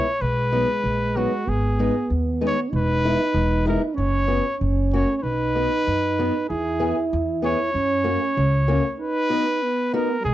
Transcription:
Already playing: C#5
0.19 B1 G#3 B4
0.52 F#3 B3 D#4
0.84 A#1
1.16 F#3 B3 D#4 F#4
1.46 G#1 B3 G#4
1.79 G#3 B3 D#4
2.10 D#2
2.41 G#3 B3 D#4
2.47 C#5
2.70 E1 D#4
2.76 B4
3.05 G#3 B3 E4
3.34 E1
3.66 G#3 B3 E4 A#4
3.94 F#1 C#4 C#5
4.27 B3 C#4 F#4
4.58 F#1 C#4
4.93 A#3 C#4 F#4 C#5
5.17 C#5
5.22 B1 D#4 B4
5.55 B3 D#4 F#4
5.87 F#2
6.19 B3 D#4 F#4
6.49 E2 E4 G#4
6.79 B3 E4 G#4
7.13 E2
7.42 B3 E4 G#4 C#5
7.73 F#2 C#4
8.04 A#3 C#4 F#4
8.37 C#2
8.68 A#3 C#4 F#4
8.98 D#4 B4
9.29 B3 D#4 F#4
9.63 B3
9.93 B3 D#4 F#4 A#4
10.20 G3
10.25 B1 G#3 G#4

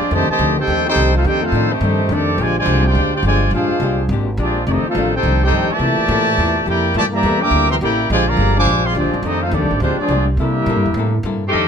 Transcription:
Already playing: C4 F4 G#4 D5
0.11 F2 C3 D#3 A3 D4 G4 C5 D#5 A5
0.29 C3 D#3 A3 G4 C5 D#5 A5, muted upright bass stroke
0.39 D2 F2 D#3 A3 D4
0.58 C4 D#4 G4 A4 C5 G5
0.67 D#2 F2 D#3 A3 D4
0.87 C4 D#4 G4 A4 C5 G5
0.96 C2 F2 D#3 A3 D4
1.16 A3 C4 D#4 F4 A4 C5 F5
1.24 F2 D#3 A3 C4 D4 D#4 G4 A4 C5 G5
1.42 A3 C4 D#4 F4 A4 C5 F5
1.52 F2 A2 D#3 A3 D4
1.71 D#3 A3 C4 D#4 G4 C5
1.81 F2 G2 D#3 A3 D4
2.09 F2 D#3 A3 D4
2.13 C4 G4 A4 D5
2.38 A#1 A#2 D3 F3 G#3 D4 F4 G4
2.42 C5 D5 G#5
2.59 D3 F3 G#3 F4 C5 D5 G#5
2.66 C2 A#2 G#3 D4 G4
2.87 G#3 D4 F4 G4 C5 D5 G5
2.95 D2 A#2 G#3 D4
2.99 G4
3.15 G#3 D4 F4 G4 C5 D5 G5
3.23 G1 A#2 D3 F3 G#3 D4 F4 G4 C5 D5
3.27 G#5
3.51 A#1 A#2 G#3 D4 F4 G#4 C5 F5
3.55 G4
3.69 muted upright bass stroke
3.80 C2 A#2 G#3 D4 G4
4.09 G#1 A#2 G#3 D4
4.13 G4
4.37 A#1 A#2 F3 G#3 D4 G4
4.41 C4 F4 G#4 D5
4.66 F1 F2 D#3 A3 C4 D4 D#4 D5
4.71 C4 G4 A4 D#5
4.84 A3 C4 F4, muted upright bass stroke
4.89 D#4 A4 C5 F5
4.95 A1 F2 D#3 A3 D4
5.15 C4 D#4 G4 A4 C5 G5
5.23 C2 F2 D#3 A3 D4
5.44 C4 D#4 G4 A4 C5 G5
5.50 F2 G2 D#3 A3 D4
5.69 G4 D5 E5 A5, muted upright bass stroke
5.73 A#2 E3 A3
5.79 C3 A#3 E4
5.83 A4
5.98 muted upright bass stroke
6.08 A2 C3 A#3 E4 A4
6.38 E2 C3 A#3 E4 A4
6.66 F2 C3 A#3 E4 G4 A4 A#4 D5 G5
6.94 G2 A#2 C3 E3 A3 A#3 E4 G4 A4 D5 E5 A5
7.11 E3 G3 A#3 D5 E5 A#5
7.16 G4
7.23 E2 C3 A#3 E4 A4
7.42 G3 A#3 D4 A#4 E5 G5 D6
7.51 D2 C3 A#3 E4
7.55 A4
7.69 E3 G3 C4 A#4 E5 G5 C6
7.81 A1 C3 A#3 E4 G4 A4 A#4 D5 G5
8.10 A#1 A#2 D3 F3 G#3 D4 F4 G4 C5 D5 G#5
8.28 D3 F3 A#3 G#4 D5 F5 A#5
8.37 G1 A#2 G#3 D4 G4
8.57 F3 G#3 D4 C5 F5 G#5 D6
8.65 A#1 A#2 G#3 D4
8.69 G4
8.85 F3 G#3 C4 G#4 D5 F5 C6
8.95 D2 A#2 F3 G#3 C4 D4 F4 G4 G#4 D5
9.04 A#1
9.14 G#1
9.23 F2 D#3 A3 C4 D4 D#4 G4 A4 D#5
9.43 A3 C4 D#4 F4 A4 C5 F5
9.51 D#2 F2 D#3 A3 C4 D4 G4 A4 D5
9.62 C2
9.71 A1
9.80 D2 A#2 F3 G#3 C4 D4 F4 G4 C5
9.98 F3 G#3 C4 D4 F4 G#4 D5, muted upright bass stroke
10.08 C2 A#2 G#3 D4 G4
10.37 C3 G3 A#3 D4 E4 G4 A4 A#4 E5
10.66 A#2 C3 A#3 E4 A4
10.76 G2
10.86 E2
10.94 A2 C3 A#3
10.98 E4 A4
11.23 G2 C3 A#3 E4 A4
11.47 D#3 A3 C4 G4
11.52 F2 D#3 A3 D4 A4 D5 D#5 G5

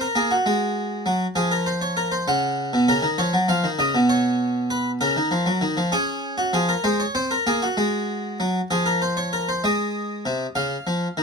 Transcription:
0.01 A#4
0.15 A#3 G#4
0.31 F#4
0.46 G#3
1.06 F#3
1.36 F3 G#4
1.51 A#4
1.66 C5
1.81 C#5
1.97 A#4
2.12 C5
2.28 C#3 F#5
2.73 B2
2.88 C#3 A#4
3.03 D#3
3.18 F3 C#5
3.33 F#3
3.48 F3 F5
3.64 D#3
3.79 C#3 D#5
3.95 B2
4.09 C#5
4.70 B4
5.01 C#3 A#4
5.17 D#3
5.31 F3
5.46 F#3
5.61 D#3
5.77 F3
5.92 C#4 G#4
6.38 F#4
6.53 F3 G#4
6.69 A#4
6.84 G#3 C5
7.00 C#5
7.15 C4 C5
7.31 A#4
7.47 A#3 G#4
7.62 F#4
7.77 G#3
8.40 F#3
8.71 F3 G#4
8.86 A#4
9.02 C5
9.17 C#5
9.33 A#4
9.49 C5
9.64 G#3 D#5
10.26 C3
10.55 C#3 F5
10.87 F3
11.17 D#3

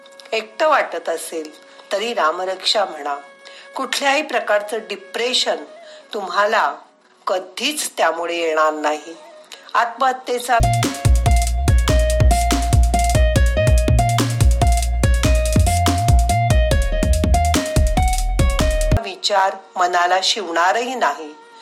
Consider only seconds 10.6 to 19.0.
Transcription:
Already playing: A#2
10.63 F5, closed hi-hat
10.73 closed hi-hat
10.84 C#5, snare, closed hi-hat
10.94 closed hi-hat
11.05 A#1, kick, closed hi-hat
11.15 closed hi-hat
11.26 A#1 F5, kick, closed hi-hat
11.31 closed hi-hat
11.36 closed hi-hat
11.42 closed hi-hat
11.47 closed hi-hat
11.57 C#2
11.68 A#1 C#5, kick, closed hi-hat
11.78 closed hi-hat
11.89 A#1 D#5, kick, snare
11.99 closed hi-hat
12.10 closed hi-hat
12.20 A#1, kick
12.31 F5, open hi-hat
12.41 closed hi-hat
12.52 snare, closed hi-hat
12.62 closed hi-hat
12.73 A#1, kick, closed hi-hat
12.83 closed hi-hat
12.94 F5, closed hi-hat
12.99 closed hi-hat
13.04 closed hi-hat
13.09 closed hi-hat
13.15 A#1 D#5, kick, closed hi-hat
13.36 A#1 C#5, kick, closed hi-hat
13.46 closed hi-hat
13.57 A#2 D#5
13.67 A#1, kick, closed hi-hat
13.78 closed hi-hat
13.88 A#2, kick
13.99 F5, closed hi-hat
14.09 closed hi-hat
14.20 C#5, snare, closed hi-hat
14.30 closed hi-hat
14.41 A#1, kick, closed hi-hat
14.51 closed hi-hat
14.61 A#1 F5, kick, closed hi-hat
14.67 closed hi-hat
14.72 closed hi-hat
14.77 closed hi-hat
14.82 closed hi-hat
15.03 A#1 C#5, kick, closed hi-hat
15.14 closed hi-hat
15.24 A#1 D#5, kick, snare
15.35 closed hi-hat
15.46 A1, closed hi-hat
15.52 F2, kick, closed hi-hat
15.59 closed hi-hat
15.66 F5, open hi-hat
15.77 closed hi-hat
15.87 snare, closed hi-hat
15.98 A#2, closed hi-hat
16.08 A#1, kick, closed hi-hat
16.19 closed hi-hat
16.29 A#2 F5, closed hi-hat
16.50 A#1 D#5, kick, closed hi-hat
16.71 D#1 C#5, kick, closed hi-hat
16.82 closed hi-hat
16.92 D#5
17.03 D#2, kick, closed hi-hat
17.13 closed hi-hat
17.24 D#2, kick
17.34 F5, closed hi-hat
17.45 closed hi-hat
17.55 D#5, snare, closed hi-hat
17.66 closed hi-hat
17.76 D#1, kick, closed hi-hat
17.87 closed hi-hat
17.97 D#1 F#5, kick, closed hi-hat
18.02 closed hi-hat
18.08 closed hi-hat
18.13 closed hi-hat
18.18 closed hi-hat
18.29 F#1
18.39 D#1 C#5, kick, closed hi-hat
18.50 closed hi-hat
18.60 D#1 D#5, kick, snare
18.71 closed hi-hat
18.81 closed hi-hat
18.92 D#1, kick

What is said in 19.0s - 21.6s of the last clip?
विचार मनाला शिवणारही नाही.